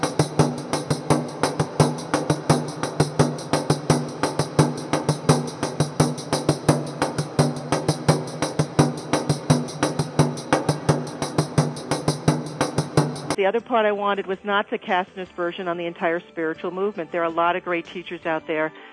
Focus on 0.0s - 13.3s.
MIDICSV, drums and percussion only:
0, 0, Header, 1, 2, 480
1, 0, Start_track
1, 0, Tempo, 699301
1, 1706, Time_signature, 4, 2, 24, 8
1, 9161, End_track
2, 0, Start_track
2, 0, Title_t, "Pandeiro"
2, 21, Note_on_c, 9, 54, 61
2, 90, Note_off_c, 9, 54, 0
2, 132, Note_on_c, 9, 54, 64
2, 201, Note_off_c, 9, 54, 0
2, 269, Note_on_c, 9, 54, 82
2, 337, Note_off_c, 9, 54, 0
2, 397, Note_on_c, 9, 54, 35
2, 466, Note_off_c, 9, 54, 0
2, 502, Note_on_c, 9, 54, 65
2, 571, Note_off_c, 9, 54, 0
2, 621, Note_on_c, 9, 54, 59
2, 689, Note_off_c, 9, 54, 0
2, 757, Note_on_c, 9, 54, 85
2, 826, Note_off_c, 9, 54, 0
2, 882, Note_on_c, 9, 54, 28
2, 951, Note_off_c, 9, 54, 0
2, 984, Note_on_c, 9, 54, 72
2, 1053, Note_off_c, 9, 54, 0
2, 1095, Note_on_c, 9, 54, 59
2, 1164, Note_off_c, 9, 54, 0
2, 1233, Note_on_c, 9, 54, 82
2, 1302, Note_off_c, 9, 54, 0
2, 1360, Note_on_c, 9, 54, 32
2, 1429, Note_off_c, 9, 54, 0
2, 1467, Note_on_c, 9, 54, 68
2, 1535, Note_off_c, 9, 54, 0
2, 1576, Note_on_c, 9, 54, 58
2, 1645, Note_off_c, 9, 54, 0
2, 1713, Note_on_c, 9, 54, 76
2, 1782, Note_off_c, 9, 54, 0
2, 1840, Note_on_c, 9, 54, 32
2, 1909, Note_off_c, 9, 54, 0
2, 1944, Note_on_c, 9, 54, 53
2, 2013, Note_off_c, 9, 54, 0
2, 2058, Note_on_c, 9, 54, 65
2, 2127, Note_off_c, 9, 54, 0
2, 2192, Note_on_c, 9, 54, 75
2, 2261, Note_off_c, 9, 54, 0
2, 2323, Note_on_c, 9, 54, 36
2, 2392, Note_off_c, 9, 54, 0
2, 2425, Note_on_c, 9, 54, 69
2, 2493, Note_off_c, 9, 54, 0
2, 2539, Note_on_c, 9, 54, 60
2, 2607, Note_off_c, 9, 54, 0
2, 2675, Note_on_c, 9, 54, 90
2, 2744, Note_off_c, 9, 54, 0
2, 2804, Note_on_c, 9, 54, 29
2, 2873, Note_off_c, 9, 54, 0
2, 2906, Note_on_c, 9, 54, 65
2, 2974, Note_off_c, 9, 54, 0
2, 3014, Note_on_c, 9, 54, 59
2, 3083, Note_off_c, 9, 54, 0
2, 3149, Note_on_c, 9, 54, 85
2, 3217, Note_off_c, 9, 54, 0
2, 3277, Note_on_c, 9, 54, 34
2, 3346, Note_off_c, 9, 54, 0
2, 3385, Note_on_c, 9, 54, 66
2, 3454, Note_off_c, 9, 54, 0
2, 3491, Note_on_c, 9, 54, 56
2, 3560, Note_off_c, 9, 54, 0
2, 3631, Note_on_c, 9, 54, 85
2, 3699, Note_off_c, 9, 54, 0
2, 3758, Note_on_c, 9, 54, 33
2, 3826, Note_off_c, 9, 54, 0
2, 3864, Note_on_c, 9, 54, 55
2, 3932, Note_off_c, 9, 54, 0
2, 3981, Note_on_c, 9, 54, 62
2, 4050, Note_off_c, 9, 54, 0
2, 4116, Note_on_c, 9, 54, 85
2, 4185, Note_off_c, 9, 54, 0
2, 4240, Note_on_c, 9, 54, 37
2, 4309, Note_off_c, 9, 54, 0
2, 4343, Note_on_c, 9, 54, 71
2, 4412, Note_off_c, 9, 54, 0
2, 4453, Note_on_c, 9, 54, 66
2, 4521, Note_off_c, 9, 54, 0
2, 4589, Note_on_c, 9, 54, 92
2, 4657, Note_off_c, 9, 54, 0
2, 4713, Note_on_c, 9, 54, 30
2, 4781, Note_off_c, 9, 54, 0
2, 4817, Note_on_c, 9, 54, 68
2, 4886, Note_off_c, 9, 54, 0
2, 4931, Note_on_c, 9, 54, 56
2, 4999, Note_off_c, 9, 54, 0
2, 5071, Note_on_c, 9, 54, 74
2, 5140, Note_off_c, 9, 54, 0
2, 5192, Note_on_c, 9, 54, 31
2, 5260, Note_off_c, 9, 54, 0
2, 5301, Note_on_c, 9, 54, 71
2, 5370, Note_off_c, 9, 54, 0
2, 5412, Note_on_c, 9, 54, 60
2, 5480, Note_off_c, 9, 54, 0
2, 5549, Note_on_c, 9, 54, 82
2, 5618, Note_off_c, 9, 54, 0
2, 5679, Note_on_c, 9, 54, 31
2, 5747, Note_off_c, 9, 54, 0
2, 5781, Note_on_c, 9, 54, 66
2, 5850, Note_off_c, 9, 54, 0
2, 5897, Note_on_c, 9, 54, 59
2, 5965, Note_off_c, 9, 54, 0
2, 6032, Note_on_c, 9, 54, 77
2, 6101, Note_off_c, 9, 54, 0
2, 6160, Note_on_c, 9, 54, 32
2, 6229, Note_off_c, 9, 54, 0
2, 6268, Note_on_c, 9, 54, 69
2, 6337, Note_off_c, 9, 54, 0
2, 6380, Note_on_c, 9, 54, 59
2, 6448, Note_off_c, 9, 54, 0
2, 6520, Note_on_c, 9, 54, 78
2, 6588, Note_off_c, 9, 54, 0
2, 6644, Note_on_c, 9, 54, 31
2, 6713, Note_off_c, 9, 54, 0
2, 6745, Note_on_c, 9, 54, 71
2, 6814, Note_off_c, 9, 54, 0
2, 6857, Note_on_c, 9, 54, 52
2, 6926, Note_off_c, 9, 54, 0
2, 6994, Note_on_c, 9, 54, 75
2, 7063, Note_off_c, 9, 54, 0
2, 7118, Note_on_c, 9, 54, 33
2, 7187, Note_off_c, 9, 54, 0
2, 7225, Note_on_c, 9, 54, 73
2, 7294, Note_off_c, 9, 54, 0
2, 7335, Note_on_c, 9, 54, 60
2, 7404, Note_off_c, 9, 54, 0
2, 7473, Note_on_c, 9, 54, 78
2, 7541, Note_off_c, 9, 54, 0
2, 7598, Note_on_c, 9, 54, 33
2, 7666, Note_off_c, 9, 54, 0
2, 7702, Note_on_c, 9, 54, 57
2, 7770, Note_off_c, 9, 54, 0
2, 7813, Note_on_c, 9, 54, 61
2, 7882, Note_off_c, 9, 54, 0
2, 7947, Note_on_c, 9, 54, 73
2, 8015, Note_off_c, 9, 54, 0
2, 8075, Note_on_c, 9, 54, 35
2, 8144, Note_off_c, 9, 54, 0
2, 8177, Note_on_c, 9, 54, 60
2, 8246, Note_off_c, 9, 54, 0
2, 8291, Note_on_c, 9, 54, 57
2, 8359, Note_off_c, 9, 54, 0
2, 8427, Note_on_c, 9, 54, 82
2, 8496, Note_off_c, 9, 54, 0
2, 8554, Note_on_c, 9, 54, 30
2, 8623, Note_off_c, 9, 54, 0
2, 8654, Note_on_c, 9, 54, 67
2, 8722, Note_off_c, 9, 54, 0
2, 8772, Note_on_c, 9, 54, 58
2, 8841, Note_off_c, 9, 54, 0
2, 8904, Note_on_c, 9, 54, 79
2, 8973, Note_off_c, 9, 54, 0
2, 9030, Note_on_c, 9, 54, 34
2, 9099, Note_off_c, 9, 54, 0
2, 9132, Note_on_c, 9, 54, 64
2, 9161, Note_off_c, 9, 54, 0
2, 9161, End_track
0, 0, End_of_file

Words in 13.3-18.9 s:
The other part I wanted was not to cast an aspersion on the entire spiritual movement. There are a lot of great teachers out there